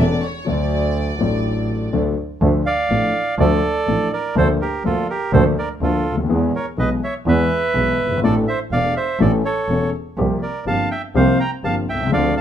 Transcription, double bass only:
0.00 0.19 E1 medium
0.47 1.16 D2 medium
1.19 1.89 A1 medium
1.93 2.13 D2 medium
2.41 2.62 D2 medium
2.90 3.10 A1 medium
3.38 3.59 D2 loud
3.87 4.08 A1 medium
4.36 4.56 D2 loud
4.84 5.04 D2 medium
5.32 5.53 D2 loud
5.81 6.01 D2 medium
6.05 6.29 D2 medium
6.29 6.50 E2 loud
6.78 6.98 B1 medium
7.26 7.46 E2 medium
7.75 7.95 B1 medium
7.99 8.22 G1 medium
8.23 8.43 A1 medium
8.71 8.92 E1 medium
9.20 9.40 A1 medium
9.69 9.89 E1 medium
10.18 10.38 C2 medium
10.66 10.86 G1 medium
11.15 11.35 C2 medium
11.64 11.84 G1 medium
11.88 12.12 C2 medium
12.12 12.32 D2 medium

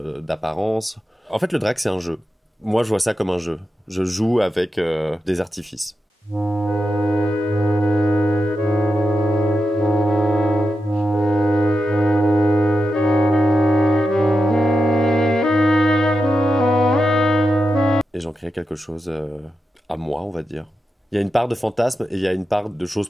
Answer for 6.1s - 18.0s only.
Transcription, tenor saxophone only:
6.64 7.78 D#4 soft
7.80 8.54 D#4 soft
8.56 8.93 E4 soft
8.93 10.03 E4 soft
10.04 10.74 E4 soft
11.10 12.17 D#4 soft
12.21 12.90 D#4 soft
12.91 13.29 D#4 soft
13.30 14.07 D#4 soft
14.07 14.52 G3 medium
14.50 15.44 A#3 medium
15.43 16.21 D#4 medium
16.22 16.62 C#4 soft
16.60 16.99 B3 medium
16.97 17.56 D#4 soft
17.73 18.01 C#4 medium

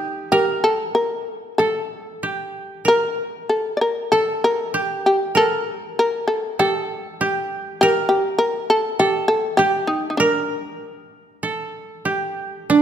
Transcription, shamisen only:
0.00 0.28 D#4 medium
0.32 0.61 G4 medium
0.64 0.93 A4 medium
0.95 1.29 A#4 medium
1.29 1.54 A4 medium
1.58 2.50 A4 medium
2.88 3.47 A#4 medium
3.49 3.72 A4 medium
3.77 3.81 D5 soft
3.81 4.10 A#4 medium
4.12 4.41 A4 medium
4.44 5.02 A#4 medium
5.06 5.35 G4 medium
5.37 5.74 A4 medium
5.74 5.95 G4 medium
5.99 6.27 A#4 medium
6.28 6.57 A4 medium
6.60 6.86 G4 medium
6.86 7.47 A4 medium
7.81 8.08 G4 medium
8.09 8.38 G4 medium
8.38 8.68 A#4 medium
8.70 8.98 A4 medium
9.00 9.28 G4 medium
9.28 9.57 A4 medium
9.57 9.87 G4 medium
9.87 10.09 D#4 medium
10.10 10.17 D#4 soft
10.17 12.01 D4 medium

